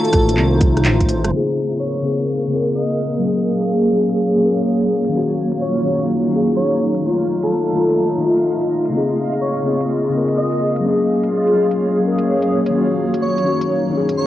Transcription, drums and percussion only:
0.05 closed hi-hat
0.13 kick, cross-stick, open hi-hat
0.29 closed hi-hat
0.37 clap
0.61 kick, open hi-hat
0.77 cross-stick, closed hi-hat
0.85 clap, open hi-hat
1.00 kick, closed hi-hat
1.09 open hi-hat
1.24 cross-stick, closed hi-hat
1.72 closed hi-hat
1.95 closed hi-hat
2.19 closed hi-hat
2.67 closed hi-hat
2.91 closed hi-hat
3.14 closed hi-hat
3.62 closed hi-hat
3.86 closed hi-hat
4.09 closed hi-hat
4.57 closed hi-hat
4.81 closed hi-hat
5.04 closed hi-hat
5.52 closed hi-hat
5.76 closed hi-hat
5.99 closed hi-hat
6.47 closed hi-hat
6.71 closed hi-hat
6.95 closed hi-hat
7.43 closed hi-hat
7.66 closed hi-hat
7.90 closed hi-hat
8.38 closed hi-hat
8.62 closed hi-hat
8.86 closed hi-hat
9.33 closed hi-hat
9.57 closed hi-hat
9.81 closed hi-hat
10.28 closed hi-hat
10.52 closed hi-hat
10.76 closed hi-hat
11.24 closed hi-hat
11.47 closed hi-hat
11.71 closed hi-hat
12.19 closed hi-hat
12.42 closed hi-hat
12.66 closed hi-hat
13.14 closed hi-hat
13.38 closed hi-hat
13.61 closed hi-hat
14.09 closed hi-hat

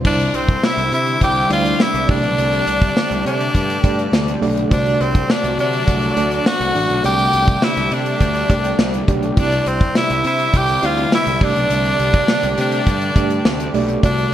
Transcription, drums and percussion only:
0.05 kick, crash
0.20 closed hi-hat
0.34 closed hi-hat
0.49 kick, closed hi-hat
0.63 snare, tambourine
0.78 closed hi-hat
0.92 closed hi-hat
1.07 closed hi-hat
1.21 kick, closed hi-hat
1.36 closed hi-hat
1.50 closed hi-hat
1.65 closed hi-hat
1.80 snare, tambourine
1.95 closed hi-hat
2.09 kick, open hi-hat
2.24 closed hi-hat
2.38 closed hi-hat
2.53 closed hi-hat
2.67 closed hi-hat
2.82 kick, closed hi-hat
2.97 snare, tambourine
3.11 closed hi-hat
3.26 closed hi-hat
3.41 closed hi-hat
3.55 kick, closed hi-hat
3.70 closed hi-hat
3.84 kick, closed hi-hat
3.99 closed hi-hat
4.13 snare, tambourine
4.28 closed hi-hat
4.43 open hi-hat
4.57 closed hi-hat
4.71 kick, closed hi-hat
4.86 closed hi-hat
5.01 closed hi-hat
5.15 kick, closed hi-hat
5.30 snare, tambourine
5.44 closed hi-hat
5.59 closed hi-hat
5.73 closed hi-hat
5.88 kick, closed hi-hat
6.02 closed hi-hat
6.17 closed hi-hat
6.31 closed hi-hat
6.46 snare, tambourine
6.61 closed hi-hat
6.75 open hi-hat
6.90 closed hi-hat
7.04 closed hi-hat
7.19 closed hi-hat
7.33 closed hi-hat
7.47 kick, closed hi-hat
7.62 snare, tambourine
7.77 closed hi-hat
7.91 closed hi-hat
8.06 closed hi-hat
8.20 kick, closed hi-hat
8.35 closed hi-hat
8.50 kick, closed hi-hat
8.64 closed hi-hat
8.79 snare, tambourine
8.94 closed hi-hat
9.08 kick, closed hi-hat
9.23 closed hi-hat
9.37 kick, closed hi-hat
9.52 closed hi-hat
9.66 closed hi-hat
9.81 kick, closed hi-hat
9.95 snare, tambourine
10.10 closed hi-hat
10.24 closed hi-hat
10.39 closed hi-hat
10.54 kick, closed hi-hat
10.68 closed hi-hat
10.83 closed hi-hat
10.97 closed hi-hat
11.12 snare, tambourine
11.27 closed hi-hat
11.41 kick, open hi-hat
11.56 closed hi-hat
11.70 closed hi-hat
11.85 closed hi-hat
11.99 closed hi-hat
12.14 kick, closed hi-hat
12.28 snare, tambourine
12.43 closed hi-hat
12.58 closed hi-hat
12.72 closed hi-hat
12.87 kick, closed hi-hat
13.01 closed hi-hat
13.16 kick, closed hi-hat
13.30 closed hi-hat
13.45 snare, tambourine
13.60 closed hi-hat
13.74 open hi-hat
13.89 closed hi-hat
14.03 kick, closed hi-hat
14.18 closed hi-hat

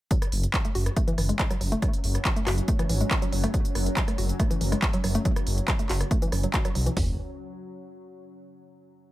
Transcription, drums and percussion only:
0.11 kick, closed hi-hat
0.22 cross-stick, closed hi-hat
0.32 open hi-hat
0.43 closed hi-hat
0.54 kick, cross-stick, clap, closed hi-hat
0.65 closed hi-hat
0.75 open hi-hat
0.86 cross-stick, closed hi-hat
0.96 kick, closed hi-hat
1.08 closed hi-hat
1.18 cross-stick, open hi-hat
1.29 closed hi-hat
1.39 kick, clap, closed hi-hat
1.51 cross-stick, closed hi-hat
1.61 open hi-hat
1.72 closed hi-hat
1.82 kick, cross-stick, closed hi-hat
1.93 closed hi-hat
2.04 open hi-hat
2.15 cross-stick, closed hi-hat
2.25 kick, clap, closed hi-hat
2.36 closed hi-hat
2.47 cross-stick, clap, open hi-hat
2.58 closed hi-hat
2.68 kick, closed hi-hat
2.79 cross-stick, closed hi-hat
2.89 open hi-hat
3.01 closed hi-hat
3.11 kick, cross-stick, clap, closed hi-hat
3.22 closed hi-hat
3.32 open hi-hat
3.44 cross-stick, closed hi-hat
3.54 kick, closed hi-hat
3.65 closed hi-hat
3.75 cross-stick, open hi-hat
3.86 closed hi-hat
3.97 kick, clap, closed hi-hat
4.08 cross-stick, closed hi-hat
4.18 open hi-hat
4.29 closed hi-hat
4.40 kick, cross-stick, closed hi-hat
4.51 closed hi-hat
4.61 open hi-hat
4.72 cross-stick, closed hi-hat
4.82 kick, clap, closed hi-hat
4.93 closed hi-hat
5.04 cross-stick, open hi-hat
5.15 closed hi-hat
5.25 kick, closed hi-hat
5.36 cross-stick, closed hi-hat
5.47 open hi-hat
5.58 closed hi-hat
5.68 kick, cross-stick, clap, closed hi-hat
5.79 closed hi-hat
5.89 clap, open hi-hat
6.01 cross-stick, closed hi-hat
6.11 kick, closed hi-hat
6.22 closed hi-hat
6.32 cross-stick, open hi-hat
6.43 closed hi-hat
6.54 kick, clap, closed hi-hat
6.65 cross-stick, closed hi-hat
6.75 open hi-hat
6.86 closed hi-hat
6.97 kick, floor tom, open hi-hat

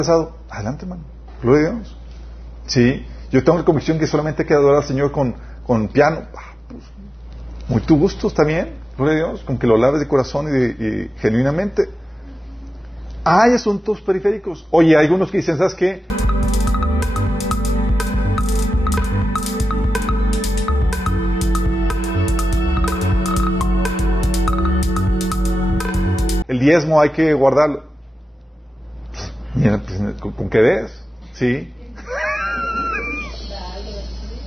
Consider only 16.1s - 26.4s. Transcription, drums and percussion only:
16.18 closed hi-hat
16.24 kick
16.29 high woodblock
16.43 kick, closed hi-hat
16.48 closed hi-hat
16.54 closed hi-hat
16.60 closed hi-hat
16.67 kick, closed hi-hat, high woodblock
16.74 high woodblock
16.83 high woodblock
17.02 kick, cross-stick, closed hi-hat
17.16 closed hi-hat, high woodblock
17.27 kick
17.40 closed hi-hat
17.51 kick, closed hi-hat, high woodblock
17.65 closed hi-hat
17.89 kick
18.00 cross-stick, closed hi-hat, high woodblock
18.07 closed hi-hat
18.14 kick
18.38 kick, closed hi-hat, high woodblock
18.41 closed hi-hat
18.43 closed hi-hat
18.46 closed hi-hat
18.49 closed hi-hat
18.52 closed hi-hat
18.55 closed hi-hat
18.59 closed hi-hat
18.62 closed hi-hat
18.73 kick
18.87 high woodblock
18.92 closed hi-hat, high woodblock
18.97 kick, cross-stick
19.02 closed hi-hat, high woodblock
19.22 kick
19.35 closed hi-hat, high woodblock
19.38 closed hi-hat
19.43 closed hi-hat
19.46 closed hi-hat
19.60 kick, closed hi-hat
19.71 high woodblock
19.84 kick
19.95 cross-stick, closed hi-hat
20.02 closed hi-hat
20.09 kick, high woodblock
20.33 closed hi-hat
20.44 closed hi-hat
20.57 closed hi-hat
20.68 high woodblock
20.82 kick
20.93 cross-stick, closed hi-hat
21.06 kick, closed hi-hat, high woodblock
21.41 kick, closed hi-hat
21.55 closed hi-hat, high woodblock
21.66 kick
21.90 kick, cross-stick, closed hi-hat, high woodblock
22.04 closed hi-hat
22.28 kick, closed hi-hat
22.39 closed hi-hat, high woodblock
22.53 kick, closed hi-hat
22.77 kick, high woodblock
22.84 cross-stick, closed hi-hat, high woodblock
22.92 high woodblock
23.01 closed hi-hat
23.12 kick
23.26 closed hi-hat, high woodblock
23.28 high woodblock
23.31 high woodblock
23.34 kick, closed hi-hat, high woodblock
23.36 high woodblock
23.40 high woodblock
23.43 high woodblock
23.47 high woodblock
23.61 kick, closed hi-hat, high woodblock
23.85 cross-stick, closed hi-hat
23.99 kick, closed hi-hat
24.23 kick, closed hi-hat
24.34 closed hi-hat
24.48 kick, closed hi-hat, high woodblock
24.53 high woodblock
24.58 high woodblock
24.65 high woodblock
24.83 kick, closed hi-hat
24.96 closed hi-hat, high woodblock
25.07 kick
25.21 closed hi-hat
25.32 kick, closed hi-hat, high woodblock
25.45 closed hi-hat
25.70 kick
25.72 kick
25.77 kick, cross-stick, closed hi-hat, high woodblock
25.85 cross-stick
25.89 cross-stick
25.94 kick, closed hi-hat
25.96 kick
25.98 kick
26.00 kick
26.03 kick
26.18 kick, closed hi-hat
26.29 closed hi-hat

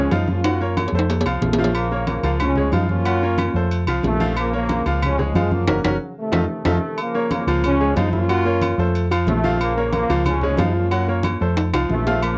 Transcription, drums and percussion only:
0.11 high conga, low timbale, low agogo
0.28 high conga
0.44 high conga, high timbale, low agogo
0.61 high conga
0.77 high conga, low agogo
0.88 low timbale
0.93 high conga
0.99 high timbale
1.10 high conga, low timbale, low agogo
1.21 low timbale
1.26 high conga, low agogo
1.42 high conga, low timbale
1.53 low timbale
1.58 high conga
1.64 low timbale
1.74 high conga, low agogo, claves
1.91 high conga
2.07 high conga, low agogo
2.23 high conga, low agogo
2.40 high conga, low conga, low agogo, claves
2.56 high conga, low conga
2.72 high conga, low agogo
2.89 high conga
3.05 high conga, low agogo, claves
3.22 high conga
3.38 high conga, low agogo, claves
3.55 high conga
3.71 high conga, low agogo
3.87 high conga, low agogo, claves
4.03 high conga, low timbale
4.20 high conga
4.36 high conga, low agogo, claves
4.53 high conga
4.69 high conga, low agogo
4.86 high conga, low agogo
5.02 high conga, low conga, low agogo, claves
5.20 high conga, low conga
5.35 high conga, low agogo
5.51 high conga
5.68 high conga, high timbale, claves
5.84 high conga, high timbale, claves
6.33 high conga, high timbale, claves
6.65 high conga, high timbale, claves
6.98 high conga, low agogo
7.15 high conga
7.31 high conga, low agogo
7.47 high conga, low agogo
7.64 high conga, low conga, low agogo
7.80 high conga
7.96 high conga, low timbale, low agogo
8.13 high conga
8.29 high conga, low agogo
8.46 high conga
8.62 high conga, low agogo
8.78 high conga
8.94 high conga, low agogo
9.11 high conga, low agogo
9.27 high conga, low timbale
9.44 high conga
9.60 high conga, low agogo
9.76 high conga
9.93 high conga, low agogo
10.09 high conga, low agogo
10.25 high conga, low conga, low agogo
10.41 high conga, low conga
10.57 high conga, low timbale, low agogo
10.91 high conga, low agogo
11.07 high conga
11.23 high conga, low agogo
11.40 high conga
11.56 high conga, high timbale, low agogo
11.73 high conga, high timbale, low agogo
11.90 high conga
12.07 low timbale
12.22 high conga, low agogo, claves

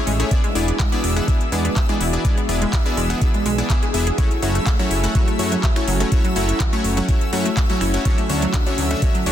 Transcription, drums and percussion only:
0.07 open hi-hat
0.20 closed hi-hat
0.31 kick, closed hi-hat
0.44 closed hi-hat
0.55 open hi-hat
0.68 closed hi-hat
0.80 kick, clap, closed hi-hat
0.92 closed hi-hat
1.04 open hi-hat
1.17 closed hi-hat
1.28 kick, closed hi-hat
1.41 closed hi-hat
1.52 open hi-hat
1.65 closed hi-hat
1.76 kick, clap, closed hi-hat
1.89 closed hi-hat
2.01 open hi-hat
2.13 closed hi-hat
2.25 kick, closed hi-hat
2.38 closed hi-hat
2.49 open hi-hat
2.62 closed hi-hat
2.73 kick, clap, closed hi-hat
2.86 closed hi-hat
2.97 open hi-hat
3.10 closed hi-hat
3.21 kick, closed hi-hat
3.34 closed hi-hat
3.46 open hi-hat
3.58 closed hi-hat
3.70 kick, clap, closed hi-hat
3.83 closed hi-hat
3.94 open hi-hat
4.07 closed hi-hat
4.18 kick, closed hi-hat
4.31 closed hi-hat
4.42 open hi-hat
4.55 closed hi-hat
4.67 kick, clap, closed hi-hat
4.79 closed hi-hat
4.91 open hi-hat
5.04 closed hi-hat
5.15 kick, closed hi-hat
5.28 closed hi-hat
5.39 open hi-hat
5.52 closed hi-hat
5.63 kick, clap, closed hi-hat
5.76 finger snap, closed hi-hat
5.88 open hi-hat
6.00 closed hi-hat
6.12 kick, closed hi-hat
6.25 closed hi-hat
6.36 open hi-hat
6.49 closed hi-hat
6.60 kick, clap, closed hi-hat
6.73 closed hi-hat
6.84 open hi-hat
6.97 closed hi-hat
7.09 kick, closed hi-hat
7.21 closed hi-hat
7.33 open hi-hat
7.45 closed hi-hat
7.57 kick, clap, closed hi-hat
7.70 closed hi-hat
7.81 finger snap, open hi-hat
7.94 closed hi-hat
8.05 kick, closed hi-hat
8.18 closed hi-hat
8.29 open hi-hat
8.42 closed hi-hat
8.54 kick, clap, closed hi-hat
8.66 closed hi-hat
8.78 open hi-hat
8.91 closed hi-hat
9.02 kick, closed hi-hat
9.15 closed hi-hat
9.26 open hi-hat

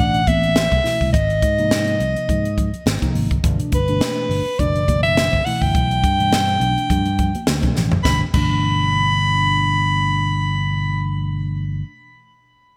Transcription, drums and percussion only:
0.14 closed hi-hat
0.27 kick, closed hi-hat, high conga
0.43 closed hi-hat
0.56 snare, closed hi-hat, high conga
0.72 kick, closed hi-hat
0.85 snare, open hi-hat
1.01 kick
1.14 kick, closed hi-hat, muted conga
1.30 closed hi-hat
1.42 kick, closed hi-hat, muted conga
1.58 closed hi-hat
1.71 snare, closed hi-hat, high conga
1.87 closed hi-hat
2.00 closed hi-hat, muted conga
2.16 closed hi-hat
2.29 kick, closed hi-hat, muted conga, low conga
2.45 closed hi-hat
2.58 kick, closed hi-hat, low conga
2.74 closed hi-hat
2.86 snare, closed hi-hat, high conga
3.02 kick, closed hi-hat
3.15 open hi-hat
3.31 kick, closed hi-hat
3.44 kick, closed hi-hat, muted conga
3.60 closed hi-hat
3.72 kick, closed hi-hat, muted conga
3.88 closed hi-hat
4.01 snare, closed hi-hat, high conga
4.31 open hi-hat, muted conga
4.59 kick, closed hi-hat, muted conga
4.76 closed hi-hat
4.88 kick, closed hi-hat, high conga
5.05 closed hi-hat
5.17 snare, closed hi-hat, high conga
5.33 kick, closed hi-hat
5.47 open hi-hat
5.62 kick
5.75 kick, closed hi-hat, muted conga
5.91 closed hi-hat
6.04 kick, closed hi-hat
6.20 closed hi-hat
6.33 snare, closed hi-hat, high conga
6.48 closed hi-hat
6.61 closed hi-hat, muted conga
6.78 closed hi-hat
6.90 kick, closed hi-hat, muted conga, low conga
7.05 closed hi-hat
7.19 kick, closed hi-hat, low conga
7.35 closed hi-hat, high conga
7.47 snare, closed hi-hat, high conga
7.63 kick, closed hi-hat, high conga
7.76 snare, low conga
7.92 floor tom, low conga
8.05 kick, snare, muted conga
8.34 kick, crash, muted conga

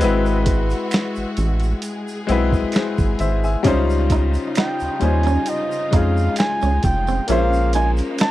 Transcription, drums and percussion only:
0.01 closed hi-hat, shaker
0.26 shaker
0.46 kick, closed hi-hat, shaker
0.70 closed hi-hat, shaker
0.91 finger snap, snare, closed hi-hat, shaker
1.16 shaker
1.37 closed hi-hat, shaker
1.60 closed hi-hat, shaker
1.82 closed hi-hat, shaker
2.08 shaker
2.29 closed hi-hat, shaker
2.52 kick, shaker
2.72 finger snap, snare, closed hi-hat, shaker
2.98 kick, shaker
3.19 closed hi-hat, shaker
3.44 shaker
3.64 kick, closed hi-hat, shaker
3.90 shaker
4.10 kick, closed hi-hat, shaker
4.34 closed hi-hat, shaker
4.55 finger snap, snare, closed hi-hat, shaker
4.80 shaker
5.01 closed hi-hat, shaker
5.23 closed hi-hat, shaker
5.46 closed hi-hat, shaker
5.72 shaker
5.93 kick, closed hi-hat, shaker
6.17 shaker
6.36 finger snap, snare, closed hi-hat, shaker
6.62 shaker
6.83 kick, closed hi-hat, shaker
7.07 shaker
7.28 closed hi-hat, shaker
7.53 shaker
7.73 closed hi-hat, shaker
7.97 closed hi-hat, shaker
8.18 finger snap, snare, closed hi-hat, shaker

